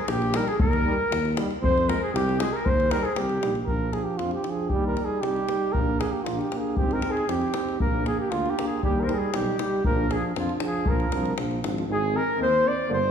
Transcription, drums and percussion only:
0.08 davul high
0.22 davul high
0.34 davul high
0.48 davul high
0.60 davul low
0.73 davul high
1.12 davul high
1.25 davul high
1.37 davul high
1.51 davul high
1.64 davul low
1.78 davul high
1.89 davul high
2.16 davul high
2.29 davul high
2.40 davul high
2.66 davul low
2.80 davul high
2.91 davul high
3.05 davul high
3.16 davul high
3.29 davul high
3.43 davul high
3.55 davul high
3.67 davul low
3.93 davul high
4.19 davul high
4.31 davul high
4.44 davul high
4.70 davul low
4.97 davul high
5.23 davul high
5.36 davul high
5.49 davul high
5.74 davul low
6.01 davul high
6.26 davul high
6.41 davul high
6.52 davul high
6.77 davul low
6.91 davul high
7.02 davul high
7.17 davul high
7.29 davul high
7.42 davul high
7.54 davul high
7.69 davul high
7.80 davul low
8.06 davul high
8.32 davul high
8.46 davul high
8.59 davul high
8.83 davul low
9.09 davul high
9.34 davul high
9.46 davul high
9.59 davul high
9.84 davul low
10.11 davul high
10.36 davul high
10.49 davul high
10.60 davul high
10.86 davul low
11.00 davul high
11.12 davul high
11.26 davul high
11.38 davul high
11.51 davul high
11.64 davul high
11.78 davul high

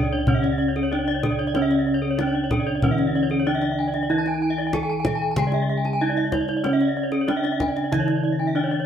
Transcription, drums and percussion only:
0.27 kendang low
0.44 kendang slap
0.76 kendang slap
1.07 kendang slap
1.23 kendang high, kendang low
1.39 kendang slap
1.55 kendang high
1.71 kendang slap
2.19 kendang high
2.51 kendang high, kendang low
2.82 kendang low
2.98 kendang slap
3.30 kendang slap
3.61 kendang slap
3.94 kendang slap
4.26 kendang slap
4.73 kendang high, kendang low
5.05 kendang high, kendang low
5.36 kendang low
5.52 kendang slap
5.85 kendang slap
6.17 kendang slap
6.32 kendang high, kendang low
6.48 kendang slap
6.64 kendang high
6.81 kendang slap
7.12 kendang slap
7.28 kendang high
7.45 kendang slap
7.60 kendang high, kendang low
7.77 kendang slap
7.92 kendang low
8.08 kendang slap

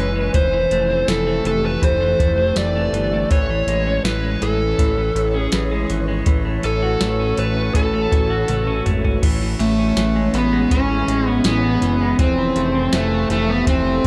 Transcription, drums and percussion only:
0.34 kick, closed hi-hat
0.71 closed hi-hat
1.08 snare, closed hi-hat
1.45 closed hi-hat
1.82 kick, closed hi-hat
2.20 kick, closed hi-hat
2.56 snare, closed hi-hat
2.94 closed hi-hat
3.31 kick, closed hi-hat
3.68 closed hi-hat
4.05 snare, closed hi-hat
4.42 closed hi-hat
4.78 kick, closed hi-hat
5.16 closed hi-hat
5.52 snare, closed hi-hat
5.90 closed hi-hat
6.26 kick, closed hi-hat
6.63 closed hi-hat
7.01 snare, closed hi-hat
7.37 closed hi-hat
7.74 kick, closed hi-hat
8.12 kick, closed hi-hat
8.48 closed hi-hat, high tom
8.67 mid tom
8.86 closed hi-hat, mid tom
9.05 floor tom
9.23 kick, closed hi-hat, crash
9.60 closed hi-hat
9.97 snare, closed hi-hat
10.34 closed hi-hat
10.71 kick, closed hi-hat
11.08 closed hi-hat
11.44 snare, closed hi-hat
11.82 closed hi-hat
12.19 kick, closed hi-hat
12.56 closed hi-hat
12.93 snare, closed hi-hat
13.30 closed hi-hat
13.67 kick, closed hi-hat

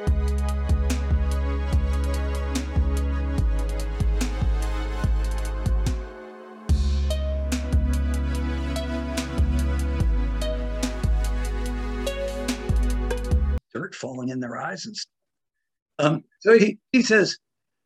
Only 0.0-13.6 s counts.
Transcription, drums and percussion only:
0.07 kick, closed hi-hat
0.28 closed hi-hat
0.38 closed hi-hat
0.49 closed hi-hat
0.69 kick, closed hi-hat
0.90 snare, closed hi-hat
1.11 kick
1.31 closed hi-hat
1.73 kick, closed hi-hat
1.93 closed hi-hat
2.04 closed hi-hat
2.14 closed hi-hat
2.35 closed hi-hat
2.55 snare, closed hi-hat
2.76 kick
2.97 closed hi-hat
3.38 kick, closed hi-hat
3.59 closed hi-hat
3.69 closed hi-hat
3.80 closed hi-hat
4.00 kick, closed hi-hat
4.21 snare, closed hi-hat
4.42 kick
4.62 closed hi-hat
5.04 kick, closed hi-hat
5.24 closed hi-hat
5.31 closed hi-hat
5.38 closed hi-hat
5.45 closed hi-hat
5.66 kick, closed hi-hat
5.86 kick, snare
6.69 kick, closed hi-hat, crash
7.11 closed hi-hat
7.52 snare, closed hi-hat
7.73 kick, closed hi-hat
7.93 closed hi-hat
8.14 closed hi-hat
8.35 closed hi-hat
8.76 closed hi-hat
9.17 snare, closed hi-hat
9.38 kick, closed hi-hat
9.59 closed hi-hat
9.79 closed hi-hat
10.00 kick, closed hi-hat
10.42 closed hi-hat
10.83 snare, closed hi-hat
11.04 kick, closed hi-hat
11.24 closed hi-hat
11.45 closed hi-hat
11.66 closed hi-hat
12.07 closed hi-hat
12.28 open hi-hat
12.48 snare, closed hi-hat
12.69 kick, closed hi-hat
12.76 closed hi-hat
12.83 closed hi-hat
12.90 closed hi-hat
13.11 cross-stick, closed hi-hat
13.17 closed hi-hat
13.24 closed hi-hat
13.31 kick, closed hi-hat

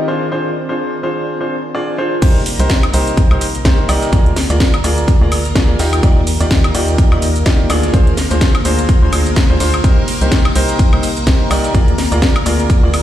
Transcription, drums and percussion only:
2.22 kick, closed hi-hat, crash, shaker
2.46 closed hi-hat, open hi-hat, shaker
2.59 closed hi-hat, shaker
2.70 kick, snare, closed hi-hat, shaker
2.83 closed hi-hat, high woodblock
2.94 closed hi-hat, open hi-hat, shaker
3.07 closed hi-hat, shaker
3.17 kick, closed hi-hat, shaker
3.31 closed hi-hat, high woodblock
3.41 closed hi-hat, open hi-hat, shaker
3.55 closed hi-hat, shaker
3.65 kick, snare, closed hi-hat, shaker
3.89 snare, closed hi-hat, open hi-hat, high woodblock, shaker
4.02 snare, closed hi-hat, shaker
4.13 kick, closed hi-hat, shaker
4.26 closed hi-hat
4.36 snare, closed hi-hat, open hi-hat, shaker
4.50 closed hi-hat, shaker
4.60 kick, snare, closed hi-hat, shaker
4.74 closed hi-hat, high woodblock
4.84 closed hi-hat, open hi-hat, shaker
4.98 closed hi-hat, shaker
5.08 kick, closed hi-hat, shaker
5.32 closed hi-hat, open hi-hat, high woodblock, shaker
5.45 closed hi-hat, shaker
5.56 kick, snare, closed hi-hat, shaker
5.79 open hi-hat, shaker
5.93 closed hi-hat, high woodblock, shaker
6.03 kick, closed hi-hat, shaker
6.27 closed hi-hat, open hi-hat, shaker
6.40 closed hi-hat, shaker
6.51 kick, snare, closed hi-hat
6.64 closed hi-hat, high woodblock
6.75 closed hi-hat, open hi-hat, shaker
6.88 closed hi-hat, shaker
6.98 kick, closed hi-hat, shaker
7.12 closed hi-hat, high woodblock
7.22 closed hi-hat, open hi-hat, shaker
7.36 closed hi-hat, shaker
7.46 kick, snare, closed hi-hat, shaker
7.70 snare, closed hi-hat, open hi-hat, high woodblock, shaker
7.83 snare, closed hi-hat, shaker
7.94 kick, closed hi-hat, shaker
8.07 closed hi-hat
8.17 snare, closed hi-hat, open hi-hat, shaker
8.31 closed hi-hat, shaker
8.41 kick, snare, closed hi-hat, shaker
8.55 closed hi-hat, high woodblock
8.65 closed hi-hat, open hi-hat, shaker
8.79 closed hi-hat, shaker
8.89 kick, closed hi-hat, shaker
9.13 closed hi-hat, open hi-hat, high woodblock, shaker
9.26 closed hi-hat, shaker
9.36 kick, snare, closed hi-hat, shaker
9.60 open hi-hat, shaker
9.74 closed hi-hat, high woodblock, shaker
9.84 kick, closed hi-hat, shaker
10.08 closed hi-hat, open hi-hat, shaker
10.21 closed hi-hat, shaker
10.32 kick, snare, closed hi-hat, shaker
10.45 closed hi-hat, high woodblock
10.55 closed hi-hat, open hi-hat, shaker
10.69 closed hi-hat, shaker
10.79 kick, closed hi-hat, shaker
10.93 closed hi-hat, high woodblock
11.03 closed hi-hat, open hi-hat, shaker
11.17 closed hi-hat, shaker
11.27 kick, snare, closed hi-hat, shaker
11.51 snare, closed hi-hat, open hi-hat, high woodblock, shaker
11.64 snare, closed hi-hat, shaker
11.75 kick, closed hi-hat, shaker
11.88 closed hi-hat
11.98 snare, closed hi-hat, open hi-hat, shaker
12.12 closed hi-hat, shaker
12.22 kick, snare, closed hi-hat, shaker
12.36 closed hi-hat, high woodblock
12.46 closed hi-hat, open hi-hat, shaker
12.60 closed hi-hat, shaker
12.70 kick, closed hi-hat, shaker
12.94 closed hi-hat, open hi-hat, high woodblock, shaker

